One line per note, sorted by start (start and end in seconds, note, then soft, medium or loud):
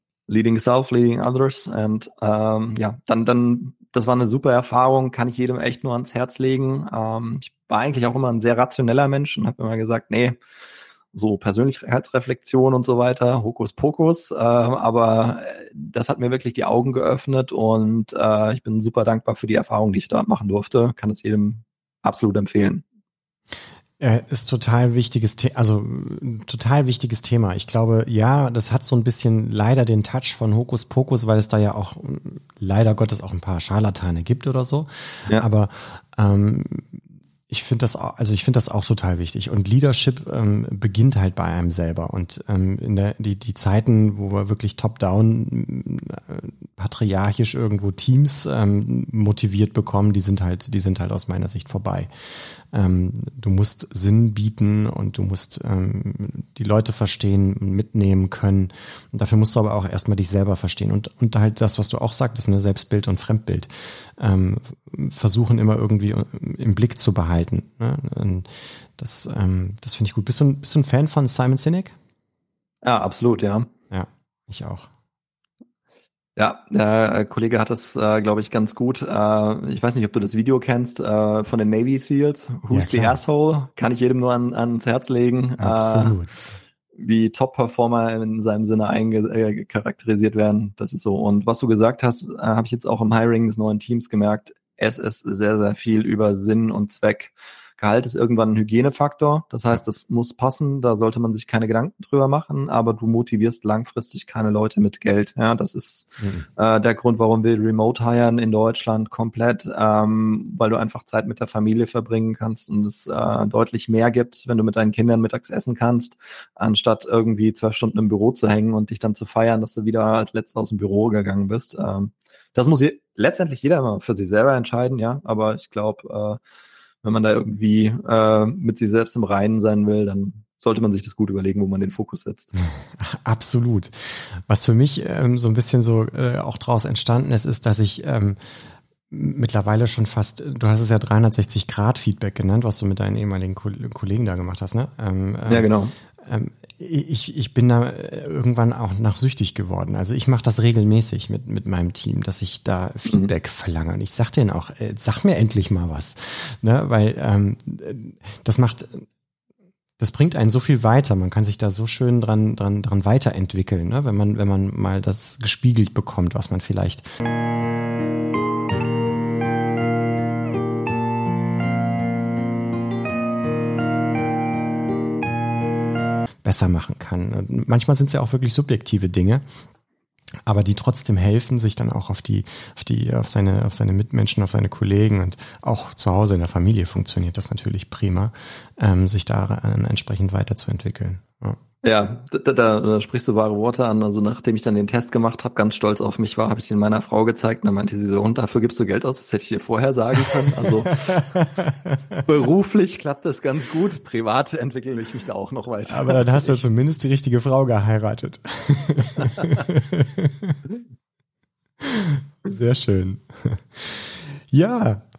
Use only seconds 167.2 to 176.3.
167.20 168.70 A#2 medium
167.20 168.70 D#3 medium
167.25 167.98 D#4 medium
167.25 168.34 G#5 medium
167.62 168.69 A#2 medium
167.99 168.67 D#4 medium
168.34 168.67 G#4 medium
168.34 168.69 C6 medium
168.69 170.89 A#2 medium
168.69 169.07 A#2 medium
168.69 169.04 D#3 medium
168.69 170.85 A#3 medium
168.69 169.44 F4 medium
168.69 168.78 A#5 medium
168.74 170.53 G4 medium
168.81 168.84 A5 medium
168.85 169.45 A#5 medium
169.05 170.88 D#3 medium
169.41 170.16 F4 medium
169.41 169.80 G5 medium
169.77 170.85 A#2 medium
169.77 170.57 F5 medium
170.17 170.85 F4 medium
170.54 171.28 G4 medium
170.87 171.98 A#2 medium
170.87 173.07 A#2 medium
170.87 171.63 A5 medium
171.25 173.02 F3 medium
171.60 172.36 C4 medium
171.60 173.10 F5 medium
171.99 173.07 A#2 medium
172.37 173.79 C4 medium
172.73 172.91 F4 medium
172.91 173.08 G4 medium
173.05 175.24 A#2 medium
173.05 173.80 D#5 medium
173.09 173.44 A#2 medium
173.44 175.59 D#3 medium
173.79 174.52 D#4 soft
173.79 174.15 F5 medium
174.15 175.24 A#2 medium
174.15 174.92 G5 medium
174.53 175.20 D#4 medium
174.89 175.20 G4 medium
175.23 176.26 A#2 medium
175.23 175.61 A#2 medium
175.23 175.98 G#5 medium
175.61 176.26 D#3 medium
175.95 176.26 D#4 medium
175.95 176.26 F5 medium